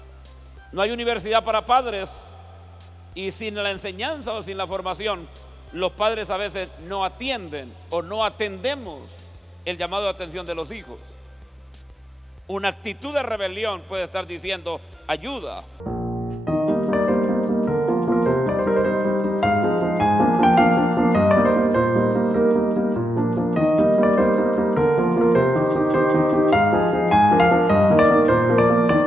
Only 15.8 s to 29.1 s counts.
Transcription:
15.86 16.29 A#1 soft
16.47 16.67 D#3 soft
16.47 16.88 D#5 soft
16.68 16.82 G3 soft
16.68 16.82 A#3 soft
16.68 16.83 D#4 soft
16.88 17.02 G3 soft
16.88 17.02 A#3 soft
16.88 17.03 D#4 soft
16.93 17.08 D5 soft
17.08 17.22 G3 soft
17.08 17.23 A#3 soft
17.08 17.23 D#4 soft
17.08 17.43 C5 soft
17.28 17.42 G3 soft
17.28 17.42 A#3 soft
17.28 17.43 D#4 soft
17.48 17.62 G3 soft
17.48 17.63 A#3 soft
17.48 17.63 D#4 soft
17.67 17.87 D3 soft
17.67 18.10 A#4 soft
17.88 18.01 F3 soft
17.88 18.02 A#3 soft
17.88 18.02 F4 soft
18.08 18.21 F3 soft
18.08 18.21 A#3 soft
18.08 18.22 F4 soft
18.12 18.26 A#4 soft
18.26 18.45 C3 soft
18.26 18.46 C5 soft
18.46 18.60 G3 soft
18.46 18.60 D#4 soft
18.46 18.58 D5 soft
18.59 18.67 C5 soft
18.66 18.80 G3 soft
18.66 18.80 D#4 soft
18.66 18.76 A#4 soft
18.76 18.83 C5 soft
18.84 18.99 G3 soft
18.84 18.99 D#4 soft
18.84 19.38 C5 medium
19.05 19.18 G3 soft
19.05 19.19 D#4 soft
19.24 19.38 G3 soft
19.24 19.38 D#4 soft
19.43 19.62 G#2 soft
19.43 20.00 F5 medium
19.63 19.76 F3 soft
19.63 19.77 G#3 soft
19.63 19.77 D#4 soft
19.82 19.95 F3 soft
19.82 19.96 G#3 soft
19.82 19.96 D#4 soft
20.00 20.19 G#2 soft
20.00 20.39 G#5 medium
20.20 20.33 F3 soft
20.20 20.34 A#3 soft
20.20 20.34 D4 soft
20.39 20.53 F3 soft
20.39 20.53 A#3 soft
20.39 20.53 D4 soft
20.43 20.58 G5 medium
20.57 20.72 F3 soft
20.57 20.72 A#3 soft
20.57 20.72 D4 soft
20.57 21.12 F5 medium
20.77 20.91 F3 soft
20.77 20.91 A#3 soft
20.77 20.92 D4 soft
20.97 21.11 F3 soft
20.97 21.11 A#3 soft
20.97 21.11 D4 soft
21.15 21.35 G2 soft
21.15 21.30 D#5 medium
21.31 21.46 D5 medium
21.36 21.50 G3 soft
21.36 21.51 A#3 soft
21.36 21.51 D#4 soft
21.45 21.63 C5 medium
21.56 21.70 G3 soft
21.56 21.70 A#3 soft
21.56 21.70 D#4 soft
21.74 21.95 A#2 soft
21.74 22.35 C5 medium
21.95 22.10 G3 soft
21.95 22.10 A#3 soft
21.95 22.10 D#4 soft
22.15 22.29 G3 soft
22.15 22.30 A#3 soft
22.15 22.30 D#4 soft
22.34 22.50 G3 soft
22.34 22.50 A#3 soft
22.34 22.50 D#4 soft
22.34 22.90 A#4 soft
22.55 22.70 G3 soft
22.55 22.70 A#3 soft
22.55 22.70 D#4 soft
22.76 22.91 G3 soft
22.76 22.91 A#3 soft
22.76 22.91 D#4 soft
22.96 23.16 A#2 soft
23.16 23.31 F3 soft
23.16 23.32 A#3 soft
23.16 23.32 D4 soft
23.37 23.52 F3 soft
23.37 23.52 A#3 soft
23.37 23.52 D4 soft
23.56 23.77 D#3 soft
23.56 23.98 D#5 medium
23.78 23.93 G3 soft
23.78 23.93 A#3 soft
23.78 23.93 D#4 soft
23.98 24.12 G3 soft
23.98 24.12 A#3 soft
23.98 24.13 D#4 soft
24.03 24.18 D5 medium
24.18 24.32 G3 soft
24.18 24.33 A#3 soft
24.18 24.33 D#4 soft
24.18 24.77 C5 medium
24.38 24.52 G3 soft
24.38 24.52 A#3 soft
24.38 24.53 D#4 soft
24.57 24.72 G3 soft
24.57 24.72 A#3 soft
24.57 24.72 D#4 soft
24.76 24.96 D3 soft
24.76 25.17 A#4 medium
24.98 25.11 F3 soft
24.98 25.11 A#3 soft
24.98 25.12 F4 soft
25.16 25.30 F3 soft
25.16 25.31 A#3 soft
25.16 25.31 F4 soft
25.21 25.35 A#4 medium
25.35 25.54 C3 soft
25.35 25.92 C5 medium
25.55 25.69 D#3 soft
25.55 25.69 D#4 soft
25.55 25.70 G4 soft
25.75 25.89 D#3 soft
25.75 25.89 D#4 soft
25.75 25.90 G4 soft
25.94 26.09 D#3 soft
25.94 26.09 D#4 soft
25.94 26.09 G4 soft
25.94 26.53 C5 medium
26.14 26.28 D#3 soft
26.14 26.29 D#4 soft
26.14 26.29 G4 soft
26.33 26.47 D#3 soft
26.33 26.48 D#4 soft
26.33 26.48 G4 soft
26.53 26.72 G#2 soft
26.53 27.12 F5 medium
26.73 26.87 F3 soft
26.73 26.87 D#4 soft
26.73 26.88 G#4 soft
26.93 27.07 F3 soft
26.93 27.07 D#4 soft
26.93 27.07 G#4 soft
27.11 27.31 G#2 soft
27.11 27.41 G#5 medium
27.31 27.45 F3 soft
27.31 27.46 D4 soft
27.31 27.46 A#4 soft
27.40 27.67 F5 medium
27.51 27.65 F3 soft
27.51 27.65 D4 soft
27.51 27.66 A#4 soft
27.69 27.89 G2 soft
27.69 27.99 D#5 medium
27.90 28.04 D#3 soft
27.90 28.05 A#3 soft
27.90 28.05 A#4 soft
27.99 28.17 D5 medium
28.10 28.24 D#3 soft
28.10 28.24 A#3 soft
28.10 28.25 A#4 soft
28.28 28.48 A#2 soft
28.28 28.56 C5 medium
28.49 28.64 F3 soft
28.49 28.64 A#3 soft
28.49 28.64 A#4 soft
28.58 28.86 D5 medium
28.70 28.84 F3 soft
28.70 28.85 A#3 soft
28.70 28.85 A#4 soft
28.89 29.06 D#3 soft
28.89 29.06 D5 medium

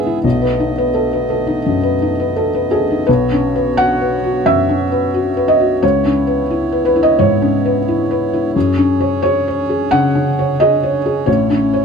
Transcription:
0.00 0.27 G#2 medium
0.00 0.22 B3 medium
0.00 0.07 E4 medium
0.00 0.20 G#4 medium
0.00 0.27 G#4 medium
0.00 0.27 B4 medium
0.00 0.19 E5 medium
0.07 0.24 E4 soft
0.23 1.62 B1 medium
0.23 3.08 A3 medium
0.23 3.03 B3 medium
0.23 3.07 D#5 medium
0.42 0.71 B4 medium
0.60 0.88 D#4 soft
0.78 1.06 B4 medium
0.94 1.23 A4 medium
1.13 1.42 B4 soft
1.30 1.59 A4 soft
1.47 1.76 D#4 soft
1.66 1.95 F#2 soft
1.83 2.12 B4 soft
2.02 2.30 D#4 soft
2.20 2.48 B4 soft
2.36 2.65 A4 medium
2.55 2.83 B4 soft
2.71 3.04 G#4 medium
2.71 3.01 A4 soft
2.91 3.08 D#4 soft
3.07 4.43 B1 medium
3.07 8.52 B3 medium
3.07 5.79 F#4 medium
3.07 3.54 B4 medium
3.07 8.51 C#5 medium
3.32 3.69 C#4 medium
3.56 3.92 B4 medium
3.77 4.15 F#4 medium
3.77 4.42 F#5 loud
4.01 4.38 B4 medium
4.24 4.60 F#4 medium
4.46 4.82 F#2 medium
4.46 5.44 E5 medium
4.69 5.05 C#4 medium
4.92 5.28 B4 medium
5.14 5.51 F#4 medium
5.37 5.73 B4 medium
5.48 5.80 D#5 medium
5.60 5.82 F#4 medium
5.81 7.15 C#2 medium
5.81 8.54 E4 medium
5.81 6.81 C#5 medium
6.05 6.41 C#4 medium
6.27 6.64 B4 medium
6.50 6.87 E4 medium
6.72 6.84 B4 medium
6.85 7.01 B4 medium
6.96 7.32 E4 medium
7.03 7.18 D#5 medium
7.19 7.55 G#2 medium
7.19 7.83 C#5 medium
7.42 7.78 C#4 medium
7.65 8.01 B4 medium
7.88 8.24 E4 medium
8.11 8.46 B4 medium
8.33 8.56 E4 medium
8.53 9.88 F#2 medium
8.53 11.84 C#4 medium
8.53 11.26 G#4 medium
8.53 11.84 C#5 medium
8.78 9.14 C#4 medium
9.01 9.21 C#5 medium
9.22 9.61 G#4 medium
9.22 9.46 C#5 medium
9.48 9.84 C#5 medium
9.69 10.06 G#4 medium
9.91 10.28 C#3 medium
9.91 10.55 F#5 medium
10.15 10.51 C#4 medium
10.39 10.74 C#5 medium
10.60 10.97 G#4 medium
10.60 11.23 D#5 loud
10.83 11.19 C#5 medium
11.06 11.28 G#4 medium
11.26 11.84 A1 medium
11.26 11.84 E4 medium
11.26 11.72 C#5 medium
11.50 11.84 C#4 medium
11.74 11.84 C#5 medium

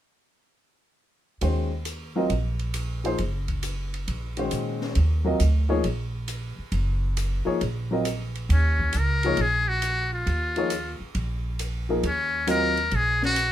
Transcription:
1.41 2.26 D#2 medium
1.41 1.68 D#3 soft
1.41 1.68 G#3 soft
1.41 1.68 C#4 soft
1.41 1.69 F#4 soft
1.41 1.69 C5 soft
1.41 ride medium
1.85 hi-hat pedal medium
1.85 ride medium
2.16 2.28 F#3 medium
2.16 2.28 C4 medium
2.16 2.28 F4 medium
2.16 2.29 A#4 medium
2.16 2.29 D#5 medium
2.30 3.14 A#1 medium
2.30 ride soft
2.59 ride soft
2.74 hi-hat pedal soft
2.74 ride medium
3.04 3.17 F3 soft
3.04 3.17 A#3 soft
3.04 3.17 D#4 soft
3.04 3.17 G#4 soft
3.04 3.18 C5 medium
3.04 ride soft
3.18 4.03 F#1 medium
3.18 ride soft
3.48 kick soft
3.48 ride soft
3.63 hi-hat pedal medium
3.63 ride medium
3.94 ride soft
4.08 4.48 A#1 medium
4.08 ride soft
4.37 4.93 D#3 soft
4.37 4.93 G#3 soft
4.37 4.93 C#4 soft
4.37 4.93 F#4 soft
4.37 4.94 C5 medium
4.37 ride soft
4.51 4.92 A#2 medium
4.51 hi-hat pedal soft
4.51 ride soft
4.81 snare soft
4.95 5.37 D#2 medium
4.95 ride soft
5.24 5.38 F#3 medium
5.24 5.38 C4 soft
5.24 5.38 F4 medium
5.24 5.38 A#4 medium
5.24 5.39 D#5 medium
5.40 5.81 D2 medium
5.40 hi-hat pedal soft
5.40 ride medium
5.69 5.82 F3 medium
5.69 5.82 A#3 medium
5.69 5.82 D#4 medium
5.69 5.83 G#4 medium
5.69 5.83 C#5 medium
5.84 6.54 A#1 medium
5.84 ride soft
6.28 hi-hat pedal soft
6.28 ride medium
6.58 muted upright bass stroke soft
6.72 7.42 F#1 medium
6.72 ride soft
7.17 hi-hat pedal medium
7.17 ride medium
7.45 7.59 F3 medium
7.45 7.59 A#3 medium
7.45 7.59 D#4 medium
7.45 7.59 G#4 medium
7.45 7.59 C#5 medium
7.45 muted upright bass stroke soft
7.61 8.46 A#1 medium
7.61 ride soft
7.91 8.04 F#3 medium
7.91 8.04 C4 soft
7.91 8.04 F4 soft
7.91 8.05 A#4 medium
7.91 8.05 D#5 medium
8.05 hi-hat pedal medium
8.05 ride medium
8.35 ride soft
8.49 8.90 D#2 medium
8.49 ride medium
8.53 9.00 C#4 medium
8.79 kick medium
8.93 9.35 C#2 medium
8.93 hi-hat pedal medium
8.93 ride medium
8.98 9.43 A#4 medium
9.23 9.37 F3 medium
9.23 9.37 A#3 medium
9.23 9.37 D#4 medium
9.23 9.38 G#4 medium
9.23 9.38 C#5 medium
9.23 ride soft
9.37 10.22 A#1 medium
9.37 ride soft
9.42 9.70 G#4 medium
9.69 10.12 F#4 medium
9.82 hi-hat pedal medium
9.82 ride medium
10.13 10.97 F4 medium
10.26 10.97 D#2 medium
10.26 ride soft
10.56 10.69 F3 medium
10.56 10.70 A#3 medium
10.56 10.70 D#4 medium
10.56 10.70 G#4 medium
10.56 10.70 C#5 medium
10.56 ride soft
10.70 hi-hat pedal medium
10.70 ride medium
11.00 muted upright bass stroke soft
11.15 11.99 A#1 medium
11.15 ride soft
11.59 hi-hat pedal medium
11.59 ride medium
11.89 12.02 F3 medium
11.89 12.02 A#3 soft
11.89 12.02 D#4 soft
11.89 12.03 G#4 soft
11.89 12.03 A#4 medium
12.03 12.88 D#2 medium
12.03 12.47 C#4 medium
12.03 ride medium
12.47 12.74 F#3 medium
12.47 12.74 C4 medium
12.47 12.75 F4 medium
12.47 12.75 A#4 medium
12.47 12.97 A#4 medium
12.47 12.75 D#5 medium
12.47 hi-hat pedal medium
12.47 ride medium
12.77 ride soft
12.91 13.51 A#1 medium
12.91 ride soft
12.96 13.24 G#4 medium
13.22 13.51 F#4 medium
13.22 snare soft
13.36 hi-hat pedal medium
13.36 ride medium

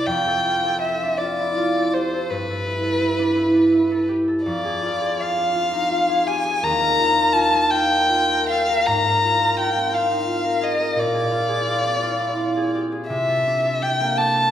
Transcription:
0.00 2.32 C5 soft
0.06 2.31 F2 soft
0.06 0.81 G5 soft
0.27 0.64 A4 soft
0.45 0.82 F4 soft
0.66 1.75 A4 soft
0.82 1.20 F4 soft
0.82 1.20 E5 soft
1.02 3.18 D4 soft
1.18 1.56 F4 soft
1.18 1.95 D5 soft
1.39 1.69 E4 soft
1.57 4.81 F4 soft
1.76 2.12 A4 soft
1.94 2.24 G4 soft
1.94 2.31 C5 soft
2.13 2.48 A4 soft
2.30 4.49 G2 soft
2.30 4.08 B4 soft
2.49 2.82 A4 soft
2.66 3.00 E4 soft
2.83 3.90 A4 soft
3.01 3.35 E4 soft
3.19 3.53 D4 soft
3.36 3.70 E4 soft
3.55 3.85 D4 soft
3.71 4.48 E4 soft
3.91 4.26 A4 soft
4.09 4.40 G4 soft
4.28 4.48 A4 soft
4.45 6.66 F2 soft
4.45 5.22 D5 soft
4.64 4.99 G#4 soft
4.83 5.19 F4 soft
5.01 6.08 G#4 soft
5.20 5.54 F4 soft
5.20 6.29 F5 soft
5.37 6.66 D4 soft
5.55 5.90 F4 soft
5.72 6.03 D#4 soft
5.91 6.98 F4 soft
6.09 6.44 G#4 soft
6.26 6.57 G4 soft
6.26 6.65 G#5 soft
6.45 6.66 G#4 soft
6.63 8.90 D#2 soft
6.63 7.34 A#5 medium
6.81 7.16 A#4 soft
7.00 7.34 F4 soft
7.17 8.30 A#4 soft
7.33 7.71 F4 soft
7.33 7.72 A5 medium
7.54 7.91 D#4 soft
7.71 8.09 F4 soft
7.71 8.48 G5 medium
7.92 8.24 D#4 soft
8.11 9.23 F4 soft
8.31 8.68 A#4 soft
8.49 8.82 A4 soft
8.49 8.88 F5 medium
8.69 9.04 A#4 soft
8.87 11.01 G#2 soft
8.87 9.59 A#5 medium
9.05 9.40 A#4 soft
9.24 9.58 F4 soft
9.41 10.43 A#4 soft
9.60 9.91 F4 soft
9.60 9.95 G5 soft
9.76 11.83 C4 soft
9.93 10.26 F4 soft
9.93 10.65 F5 soft
10.11 10.41 D#4 soft
10.27 11.30 F4 soft
10.44 10.78 A#4 soft
10.61 10.92 G#4 soft
10.61 11.01 D#5 soft
10.79 14.51 A#4 soft
10.96 13.13 A#2 soft
10.96 12.76 D5 medium
11.14 11.47 G#4 soft
11.31 11.65 F4 soft
11.49 12.55 G#4 soft
11.67 12.01 F4 soft
11.84 14.34 C4 soft
12.02 12.36 F4 soft
12.20 12.51 E4 soft
12.38 13.13 F4 soft
12.56 12.91 G#4 soft
12.75 13.05 G4 soft
12.92 13.13 G#4 soft
13.09 14.51 C3 soft
13.09 13.84 E5 medium
13.28 13.63 A4 soft
13.47 13.80 D4 soft
13.64 14.51 A4 soft
13.82 14.17 D4 soft
13.82 14.19 G5 soft
14.00 14.51 A#3 soft
14.17 14.51 D4 soft
14.17 14.51 A5 medium
14.35 14.51 C4 soft

